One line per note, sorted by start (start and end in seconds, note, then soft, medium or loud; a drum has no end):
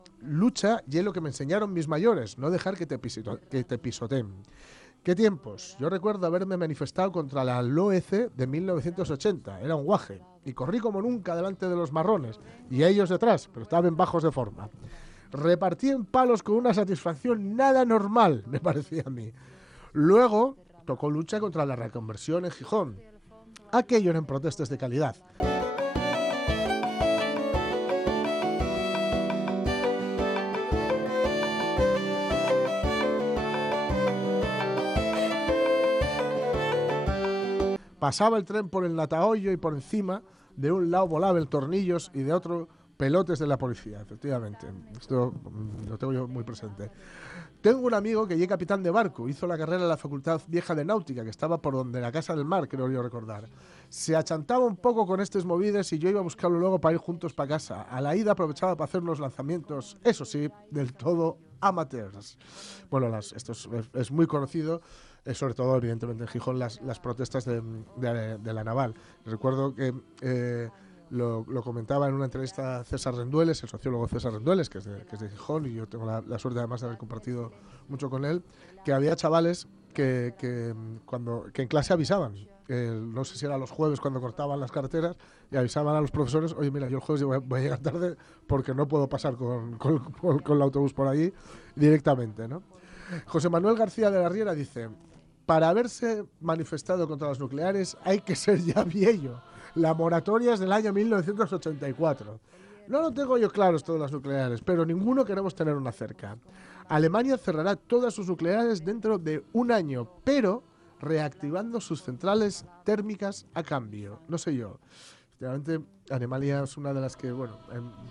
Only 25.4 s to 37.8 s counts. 25.42 25.60 B2 medium
25.42 25.60 F#3 medium
25.42 25.59 A3 medium
25.42 25.60 B3 medium
25.42 25.60 C#4 medium
25.42 25.58 D4 medium
25.42 25.79 A4 medium
25.42 25.60 A4 loud
25.42 bodhran medium
25.60 25.76 B3 medium
25.60 25.77 B3 soft
25.60 25.69 B4 medium
25.60 bodhran soft
25.77 25.95 F#3 medium
25.77 25.95 B3 medium
25.77 25.94 C#4 medium
25.77 25.95 C#4 medium
25.77 25.94 D4 medium
25.77 25.97 C#5 loud
25.77 25.95 C#5 medium
25.77 bodhran medium
25.95 26.14 B2 medium
25.95 26.11 F#3 medium
25.95 26.12 B3 medium
25.95 26.13 C#4 medium
25.95 26.13 D4 medium
25.95 26.12 D5 medium
25.95 26.16 D5 loud
25.95 bodhran loud
26.12 26.30 F#3 medium
26.12 26.31 B3 medium
26.12 26.31 C#4 medium
26.12 26.29 D4 medium
26.12 26.30 E4 medium
26.12 26.31 E5 medium
26.12 26.34 E5 loud
26.12 bodhran medium
26.29 26.49 B3 medium
26.29 26.48 C#4 medium
26.29 26.46 D4 medium
26.29 26.48 D4 medium
26.29 26.49 D5 medium
26.29 26.51 D5 loud
26.29 bodhran medium
26.47 26.66 A2 medium
26.47 26.66 E3 medium
26.47 26.66 A3 medium
26.47 26.66 C#4 medium
26.47 26.65 E4 medium
26.47 26.64 E4 loud
26.47 26.64 E5 loud
26.47 26.66 E5 loud
26.47 bodhran medium
26.65 26.83 A3 soft
26.65 26.84 C#4 soft
26.65 26.83 E4 soft
26.65 26.82 G4 medium
26.65 26.84 G5 loud
26.65 26.83 G5 loud
26.65 bodhran soft
26.83 27.01 E3 medium
26.83 27.01 A3 medium
26.83 27.00 C#4 medium
26.83 27.00 E4 medium
26.83 27.00 F#4 medium
26.83 27.00 F#5 loud
26.83 27.04 F#5 loud
26.83 bodhran medium
27.00 27.20 A2 medium
27.00 27.16 E3 medium
27.00 27.17 A3 medium
27.00 27.18 C#4 medium
27.00 27.19 E4 medium
27.00 27.17 E4 medium
27.00 27.19 E5 medium
27.00 27.21 E5 loud
27.00 bodhran medium
27.18 27.36 E3 medium
27.18 27.36 A3 medium
27.18 27.35 C#4 medium
27.18 27.36 D4 medium
27.18 27.34 E4 medium
27.18 27.55 D5 loud
27.18 27.36 D5 loud
27.18 bodhran medium
27.35 27.53 A3 medium
27.35 27.53 C#4 medium
27.35 27.54 C#4 medium
27.35 27.53 E4 medium
27.35 27.56 C#5 medium
27.35 bodhran medium
27.53 27.71 D2 medium
27.53 27.71 A2 medium
27.53 27.72 E3 medium
27.53 27.70 A3 medium
27.53 27.71 A3 medium
27.53 27.70 D4 medium
27.53 27.69 F#4 loud
27.53 27.71 A4 loud
27.53 27.74 A4 loud
27.53 bodhran medium
27.71 27.86 E3 soft
27.71 27.88 A3 soft
27.71 27.88 B3 medium
27.71 27.88 D4 medium
27.71 27.89 F#4 medium
27.71 27.92 B4 medium
27.87 28.06 E3 medium
27.87 28.06 A3 medium
27.87 28.06 C#4 medium
27.87 28.05 D4 medium
27.87 28.05 F#4 medium
27.87 28.08 C#5 medium
27.87 28.09 C#5 loud
27.87 bodhran medium
28.06 28.25 D2 medium
28.06 28.25 A2 medium
28.06 28.22 E3 medium
28.06 28.23 A3 medium
28.06 28.24 D4 medium
28.06 28.23 D4 medium
28.06 28.24 F#4 medium
28.06 28.26 D5 medium
28.06 28.24 D5 loud
28.06 bodhran medium
28.23 28.42 E3 medium
28.23 28.42 A3 medium
28.23 28.41 D4 medium
28.23 28.41 E4 medium
28.23 28.40 F#4 medium
28.23 28.44 E5 medium
28.23 28.44 E5 loud
28.23 bodhran medium
28.41 28.58 E3 medium
28.41 28.59 A3 medium
28.41 28.60 D4 medium
28.41 28.59 F#4 medium
28.41 28.62 F#5 medium
28.41 bodhran medium
28.59 28.77 E3 medium
28.59 28.77 G3 medium
28.59 28.77 B3 loud
28.59 29.44 E4 medium
28.59 28.75 F#4 medium
28.59 29.42 E5 medium
28.59 29.48 E5 loud
28.59 bodhran medium
28.76 28.94 G3 soft
28.76 28.94 B3 soft
28.76 28.95 F#4 soft
28.76 bodhran soft
28.94 29.12 E3 medium
28.94 29.11 G3 medium
28.94 29.11 B3 medium
28.94 29.10 F#4 medium
28.94 bodhran medium
29.12 29.28 E3 medium
29.12 29.29 G3 medium
29.12 29.30 B3 medium
29.12 29.30 F#4 medium
29.12 bodhran medium
29.30 29.48 E3 medium
29.30 29.48 G3 medium
29.30 29.48 B3 medium
29.30 29.46 F#4 medium
29.30 bodhran medium
29.47 29.63 G3 medium
29.47 29.64 B3 medium
29.47 29.65 F#4 medium
29.47 bodhran medium
29.64 29.98 G3 medium
29.64 30.00 B3 medium
29.64 29.82 D4 medium
29.64 30.01 D4 loud
29.64 30.01 G4 loud
29.64 29.84 D5 medium
29.64 29.86 D5 loud
29.64 bodhran medium
29.83 30.16 B3 medium
29.83 30.18 B4 medium
29.83 30.21 B4 loud
29.83 bodhran medium
29.99 30.18 G3 medium
29.99 30.18 B3 medium
29.99 30.17 D4 medium
29.99 30.16 G4 medium
30.18 30.55 G3 medium
30.18 30.51 A3 medium
30.18 30.54 B3 medium
30.18 30.54 D4 medium
30.18 30.52 G4 medium
30.18 30.38 A4 medium
30.18 30.39 A4 loud
30.18 bodhran medium
30.36 30.53 G4 medium
30.36 30.56 G4 medium
30.36 bodhran medium
30.53 30.70 A3 medium
30.53 30.72 B3 soft
30.53 30.71 D4 soft
30.53 30.71 G4 medium
30.53 30.66 A4 medium
30.53 30.72 A4 medium
30.53 bodhran medium
30.67 31.07 D2 medium
30.67 30.73 B4 medium
30.71 31.07 A2 medium
30.71 31.05 E3 medium
30.71 30.88 A3 medium
30.71 31.06 A3 medium
30.71 31.07 D4 medium
30.71 31.08 F#4 medium
30.71 30.83 A4 medium
30.71 30.92 A4 medium
30.71 bodhran loud
30.82 30.90 D5 medium
30.89 31.04 C4 medium
30.89 31.25 C5 medium
30.89 31.07 C5 medium
30.89 bodhran medium
31.06 31.24 E3 medium
31.06 31.24 A3 medium
31.06 31.23 C4 medium
31.06 31.24 D4 medium
31.06 31.23 F#4 medium
31.06 31.27 C5 loud
31.23 31.61 D2 medium
31.23 31.61 A2 medium
31.23 31.60 E3 medium
31.23 31.60 A3 medium
31.23 31.79 D4 medium
31.23 31.60 D4 medium
31.23 31.58 F#4 medium
31.23 31.78 D5 medium
31.23 31.78 D5 loud
31.23 bodhran medium
31.43 bodhran medium
31.60 31.77 E3 medium
31.60 31.78 A3 medium
31.60 31.78 D4 medium
31.60 31.77 F#4 medium
31.60 bodhran medium
31.77 32.13 C3 medium
31.77 32.12 E3 medium
31.77 32.13 G3 medium
31.77 31.93 C4 medium
31.77 32.13 C4 loud
31.77 32.14 G4 loud
31.77 31.88 C5 loud
31.77 31.98 C5 loud
31.77 bodhran medium
31.88 31.97 C5 medium
31.95 32.28 D4 medium
31.95 32.32 D5 loud
31.95 32.33 D5 loud
32.13 32.31 E3 medium
32.13 32.31 G3 medium
32.13 32.31 C4 medium
32.13 32.30 G4 medium
32.30 32.67 C3 medium
32.30 32.67 E3 medium
32.30 32.67 G3 medium
32.30 32.66 C4 medium
32.30 32.42 E4 medium
32.30 32.64 G4 medium
32.30 32.50 E5 medium
32.30 32.51 E5 loud
32.30 bodhran medium
32.44 32.48 D4 medium
32.44 bodhran medium
32.48 32.66 C4 medium
32.48 32.68 C5 medium
32.48 32.69 C5 loud
32.65 32.84 G3 soft
32.65 32.84 C4 medium
32.65 32.82 E4 medium
32.65 32.83 G4 medium
32.65 32.85 E5 medium
32.65 32.84 E5 medium
32.65 bodhran medium
32.83 33.19 D2 medium
32.83 33.19 A2 medium
32.83 33.17 D3 medium
32.83 33.18 A3 medium
32.83 33.00 D4 medium
32.83 33.19 D4 medium
32.83 33.20 F#4 medium
32.83 33.19 D5 loud
32.83 33.04 D5 loud
32.83 bodhran medium
33.01 33.17 C4 medium
33.01 33.21 C5 loud
33.01 bodhran medium
33.18 33.36 D3 medium
33.18 33.36 A3 medium
33.18 33.36 B3 medium
33.18 33.36 D4 medium
33.18 33.35 F#4 medium
33.18 33.37 B4 medium
33.18 33.39 B4 loud
33.36 33.73 D2 medium
33.36 33.73 A2 medium
33.36 33.72 D3 medium
33.36 33.73 A3 medium
33.36 33.72 A3 medium
33.36 33.71 D4 medium
33.36 33.70 F#4 medium
33.36 33.55 A4 medium
33.36 33.74 A4 loud
33.36 bodhran medium
33.54 33.73 C5 medium
33.54 bodhran medium
33.71 33.89 D3 soft
33.71 33.90 A3 medium
33.71 33.88 D4 medium
33.71 33.90 D4 medium
33.71 33.89 F#4 medium
33.71 33.88 D5 medium
33.71 33.90 D5 medium
33.71 bodhran medium
33.89 34.24 C3 medium
33.89 34.22 D#3 medium
33.89 34.23 G3 medium
33.89 34.06 C4 medium
33.89 34.25 C4 medium
33.89 34.25 D#4 medium
33.89 34.01 C5 loud
33.89 34.09 C5 loud
33.89 bodhran medium
34.01 34.09 C5 medium
34.07 34.40 B3 medium
34.07 34.43 B4 medium
34.07 34.45 B4 loud
34.07 bodhran medium
34.23 34.42 D#3 medium
34.23 34.41 G3 medium
34.23 34.41 C4 medium
34.23 34.40 D#4 medium
34.41 34.78 C3 medium
34.41 34.78 D#3 medium
34.41 34.78 G3 medium
34.41 34.58 A3 medium
34.41 34.78 C4 medium
34.41 34.76 D#4 medium
34.41 34.61 A4 medium
34.41 34.63 A4 loud
34.41 bodhran medium
34.59 34.76 G3 medium
34.59 34.79 G4 medium
34.59 34.80 G4 loud
34.59 bodhran medium
34.77 34.96 G3 soft
34.77 34.96 C4 medium
34.77 34.95 D#4 medium
34.77 34.94 G4 medium
34.77 34.94 G5 medium
34.77 34.98 G5 loud
34.77 bodhran medium
34.95 35.30 A2 medium
34.95 35.29 E3 medium
34.95 35.30 A3 medium
34.95 35.31 C4 loud
34.95 35.12 E4 medium
34.95 35.31 E4 medium
34.95 35.11 E5 medium
34.95 35.13 E5 loud
34.95 bodhran medium
35.13 35.30 E4 medium
35.13 35.49 E5 loud
35.13 35.32 E5 loud
35.13 bodhran medium
35.30 35.48 E3 medium
35.30 35.47 A3 medium
35.30 35.47 C4 medium
35.30 35.49 D4 medium
35.30 35.46 E4 medium
35.30 35.50 D5 loud
35.47 35.84 A2 medium
35.47 35.84 E3 medium
35.47 35.83 A3 medium
35.47 35.83 C4 medium
35.47 35.98 C4 medium
35.47 35.81 E4 medium
35.47 35.63 C5 medium
35.47 36.03 C5 loud
35.47 bodhran medium
35.61 35.81 C5 medium
35.61 35.67 D5 medium
35.66 bodhran medium
35.79 36.00 E4 medium
35.79 35.85 B4 medium
35.83 36.01 A3 soft
35.83 36.00 C4 medium
35.83 36.03 C5 medium
35.83 bodhran medium
36.00 36.36 D2 medium
36.00 36.36 A2 medium
36.00 36.35 D3 loud
36.00 36.36 A3 loud
36.00 36.35 C4 medium
36.00 36.18 D4 medium
36.00 36.37 F#4 loud
36.00 36.19 D5 loud
36.00 36.21 D5 loud
36.00 bodhran medium
36.19 36.30 B3 medium
36.19 36.32 B4 loud
36.19 bodhran medium
36.31 36.44 C5 medium
36.35 36.53 D3 medium
36.35 36.52 A3 medium
36.35 36.53 C4 medium
36.35 36.52 F#4 medium
36.42 36.53 B3 medium
36.42 36.55 B4 medium
36.42 36.54 B4 medium
36.53 36.90 D2 medium
36.53 36.89 A2 medium
36.53 36.91 D3 medium
36.53 36.87 A3 medium
36.53 36.88 A3 medium
36.53 36.89 C4 medium
36.53 36.87 F#4 medium
36.53 36.73 A4 medium
36.53 36.74 A4 loud
36.53 bodhran medium
36.72 36.91 B4 medium
36.72 36.91 B4 loud
36.72 bodhran medium
36.88 37.06 D3 medium
36.88 37.05 A3 medium
36.88 37.07 A3 medium
36.88 37.07 C4 medium
36.88 37.06 F#4 medium
36.88 37.06 A4 medium
36.88 37.07 A4 medium
36.88 bodhran medium
37.06 37.73 G3 medium
37.06 37.41 G3 medium
37.06 37.42 B3 medium
37.06 37.44 D4 medium
37.06 37.73 G4 medium
37.06 37.74 G4 loud
37.06 37.43 G4 medium
37.06 bodhran medium
37.24 bodhran medium
37.42 37.59 G3 medium
37.42 37.60 B3 medium
37.42 37.59 D4 medium
37.42 37.58 G4 medium
37.60 37.76 G3 medium
37.60 37.76 B3 medium
37.60 37.76 D4 medium
37.60 37.76 G4 medium
37.60 bodhran medium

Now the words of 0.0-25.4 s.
lucha y es lo que me enseñaron mis mayores, no dejar que te pisoteen. ¿Qué tiempos? Yo recuerdo haberme manifestado contra la LOEC de 1980. Era un guaje. Y corrí como nunca delante de los marrones. Y ellos detrás, pero estaban bajos de forma. Repartí en palos con una satisfacción nada normal, me parecía a mí. Luego tocó lucha contra la reconversión en Gijón. Aquello eran protestas de calidad.